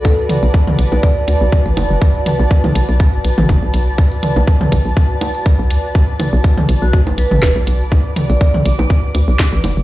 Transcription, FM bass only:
X:1
M:4/4
L:1/16
Q:"Swing 16ths" 1/4=122
K:Bm
V:1 name="FM bass" clef=bass
z3 B,,, z2 B,,, B,,, z2 D,, B,,, z A,,, F,,, F,,, | z3 B,,, z2 B,,, B,,,2 F,,, B,,, A,,, F,,, B,,, B,,, z | z3 B,,, z2 B,,, B,,, z4 z B,,, D,, z | z3 B,,, z2 B,,, B,,,2 F,,, B,,, A,,, F,,, B,,, B,,, z |
z3 B,,, z2 B,,, B,,, z2 D,, B,,, z A,,, F,,, F,,, |]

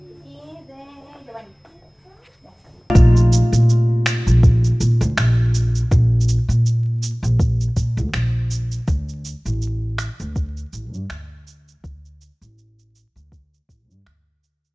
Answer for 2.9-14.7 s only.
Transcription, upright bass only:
X:1
M:4/4
L:1/16
Q:"Swing 16ths" 1/4=81
K:Bb
V:1 name="Upright bass" clef=bass
B,,,2 z B,,3 z B,,,2 z B,, D,, B,,,3 z | B,,,2 z B,,3 z B,,,2 z B,, D,, B,,,3 z | D,,2 z A,,,3 z D,,2 z A,,, G,, D,,3 z | D,,2 z A,,,3 z D,,2 z A,,, G,, D,,3 z |]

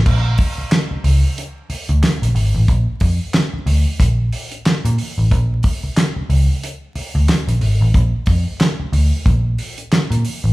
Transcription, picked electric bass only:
X:1
M:4/4
L:1/16
Q:"Swing 16ths" 1/4=91
K:Cm
V:1 name="Picked electric bass" clef=bass
B,,,2 z4 _D,, z4 =D,, z B,,, A,,, =A,,, | B,,, z F,, z3 D,, z B,,,2 z3 B,, z =A,,, | B,,,2 z4 _D,, z4 =D,, z B,,, A,,, =A,,, | B,,, z F,, z3 D,, z B,,,2 z3 B,, z =A,,, |]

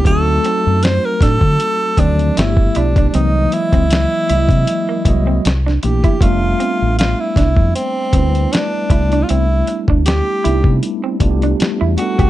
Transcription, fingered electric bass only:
X:1
M:4/4
L:1/16
Q:"Swing 16ths" 1/4=78
K:Flyd
V:1 name="Fingered electric bass" clef=bass
D,,2 z ^F,,2 z A,, D, z2 D,,2 G,,,2 B,,,2 | C,,2 z _D,,2 z C,, C, z2 C,,2 C,,2 _B,,, z | F,,,2 z A,,,2 z C,, F,, z2 D,,2 z2 C,,2 | C,,2 z D,,2 z C,, C, z2 C,,2 z E,, z C,, |]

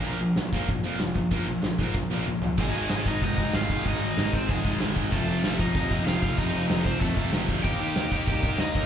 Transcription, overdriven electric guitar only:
X:1
M:4/4
L:1/8
Q:1/4=190
K:Ablyd
V:1 name="Overdriven electric guitar"
z8 | z8 | [A,A]3 [Ee] [Ee]2 [Ff] [Ff] | [Ee]3 [Cc] [A,A]2 z2 |
[=A,=A]3 [Ee] [Ee]2 [Ff] [Ff] | [Ee]3 [Cc] [=A,=A]2 z2 | [Gg]3 [Gg]3 [Ee]2 |]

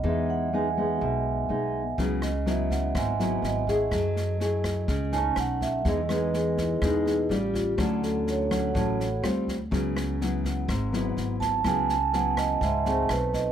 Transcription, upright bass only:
X:1
M:4/4
L:1/8
Q:1/4=124
K:C#m
V:1 name="Upright bass" clef=bass
E,,4 B,,,2 B,,,2 | C,,4 G,,,2 G,,,2 | F,,4 C,,2 B,,,2 | E,,4 E,,2 A,,,2 |
=D,,4 A,,,2 D,,2 | C,,4 G,,,2 G,,,2 | C,,4 C,,2 B,,,2 |]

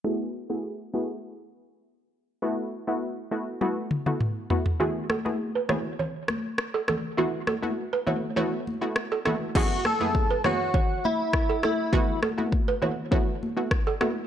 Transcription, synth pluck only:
X:1
M:4/4
L:1/16
Q:1/4=101
K:F#m
V:1 name="Synth pluck"
[A,B,EFG]2 z [A,B,EFG] z2 [A,B,EFG]2 z8 | [A,B,EF]3 [A,B,EF] z2 [A,B,EF]2 [A,B,EF]2 z [A,B,EF] z2 [A,B,EF]2 | [A,B,EFG]2 z [A,B,EFG] z2 [A,B,EFG]2 z8 | [A,B,EF]3 [A,B,EF] z2 [A,B,EF]2 [A,B,EF]2 z [A,B,EF] z2 [A,B,EF]2 |
[F,,A,B,EG]2 z [F,,A,B,EG] z2 [F,,A,B,EG]2 z8 | [A,B,EF]3 [A,B,EF] z2 [A,B,EF]2 [A,B,EF]2 z [A,B,EF] z2 [A,B,EF]2 |]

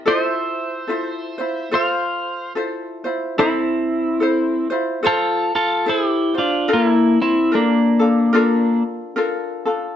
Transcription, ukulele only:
X:1
M:4/4
L:1/8
Q:"Swing" 1/4=72
K:F
V:1 name="Ukulele"
[EFAc]2 [EFAc] [EFc] [FAc]2 [EFAc] [EFc] | [EAc]2 [EAc] [EFc] [FAc]2 [EAc] [Fc] | [DAB]2 [DFAB] [DFA] [DFAB]2 [DFAB] [DFA] |]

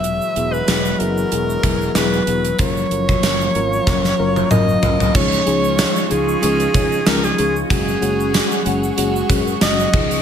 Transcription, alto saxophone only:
X:1
M:4/4
L:1/16
Q:"Swing 16ths" 1/4=94
K:Gblyd
V:1 name="Alto saxophone"
=e3 =B3 _B6 =B4 | d12 e4 | d6 A6 B A3 | A6 z6 e4 |]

